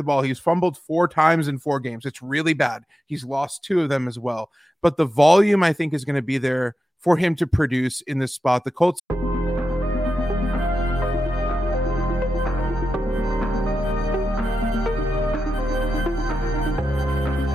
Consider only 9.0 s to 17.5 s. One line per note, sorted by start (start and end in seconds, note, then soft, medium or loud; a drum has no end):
9.10 12.92 F1 medium
9.10 12.90 C3 medium
9.10 12.91 F3 medium
9.10 12.90 F3 medium
9.10 12.90 G#3 medium
9.10 12.91 C4 medium
9.10 12.91 D#4 medium
9.10 14.82 D#4 medium
9.10 12.90 F4 medium
9.10 9.17 G#4 medium
9.10 12.91 G#4 medium
9.10 9.84 C5 loud
9.10 17.55 G5 medium
9.22 9.29 C4 medium
9.34 9.41 C4 medium
9.58 9.65 C4 medium
9.58 clap loud
9.70 9.77 C4 medium
9.82 10.56 D#5 loud
9.94 10.01 C4 medium
10.06 10.13 C4 medium
10.18 10.25 C4 medium
10.30 10.37 G#4 medium
10.42 10.49 C4 medium
10.54 10.61 C4 medium
10.54 11.01 F5 loud
10.54 clap loud
10.78 10.85 C4 medium
10.90 10.97 C4 medium
11.02 11.09 C5 medium
11.02 11.75 D#5 loud
11.14 11.21 F4 medium
11.26 11.33 F4 medium
11.50 11.57 F4 medium
11.50 clap loud
11.62 11.69 F4 medium
11.74 12.47 C5 loud
11.86 11.93 F4 medium
11.98 12.05 F4 medium
12.10 12.17 F4 medium
12.22 12.29 C5 medium
12.34 12.41 F4 medium
12.46 12.53 F4 medium
12.46 12.93 A#4 loud
12.46 clap loud
12.58 clap soft
12.70 12.77 F4 medium
12.82 12.89 F4 medium
12.94 16.76 D#1 medium
12.94 17.55 C#3 medium
12.94 16.74 G3 medium
12.94 16.75 G3 medium
12.94 16.74 A#3 medium
12.94 16.75 C#4 medium
12.94 16.75 D#4 medium
12.94 16.74 G4 medium
12.94 13.01 G4 medium
12.94 16.75 A#4 medium
12.94 13.62 C5 loud
13.06 13.13 A#3 medium
13.18 13.25 A#3 medium
13.42 13.49 A#3 medium
13.42 clap loud
13.54 13.61 A#3 medium
13.66 14.40 D#5 loud
13.78 13.85 A#3 medium
13.90 13.97 A#3 medium
14.02 14.09 A#3 medium
14.14 14.21 G4 medium
14.26 14.33 A#3 medium
14.38 14.45 A#3 medium
14.38 14.86 F5 loud
14.38 clap loud
14.62 14.69 A#3 medium
14.74 14.81 A#3 medium
14.86 17.55 F4 medium
14.86 14.93 A#4 loud
14.86 15.59 D#5 loud
14.98 15.05 D#4 medium
15.10 15.17 D#4 medium
15.34 15.41 D#4 medium
15.34 clap loud
15.46 15.53 D#4 medium
15.58 16.29 C5 loud
15.70 15.77 D#4 medium
15.82 15.89 D#4 medium
15.94 16.01 D#4 medium
16.06 16.13 F4 medium
16.18 16.25 D#4 medium
16.30 16.37 D#4 medium
16.30 16.75 A#4 medium
16.30 clap loud
16.42 clap soft
16.54 16.61 D#4 medium
16.66 16.73 D#4 medium
16.78 17.55 C#2 medium
16.78 17.55 C#3 medium
16.78 17.55 F3 medium
16.78 17.55 G#3 medium
16.78 17.55 C#4 medium
16.78 17.55 F4 medium
16.78 16.85 G#4 medium
16.78 17.55 G#4 medium
16.78 17.51 C5 loud
16.78 17.55 C5 medium
16.90 16.97 C#4 medium
17.02 17.09 C#4 medium
17.26 17.33 C#4 medium
17.26 clap loud
17.38 17.45 C#4 medium
17.50 17.55 D#5 loud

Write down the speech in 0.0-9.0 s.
the ball. He's fumbled four times in four games. It's really bad. He's lost two of them as well. But the volume, I think, is going to be there for him to produce in this spot. The Colts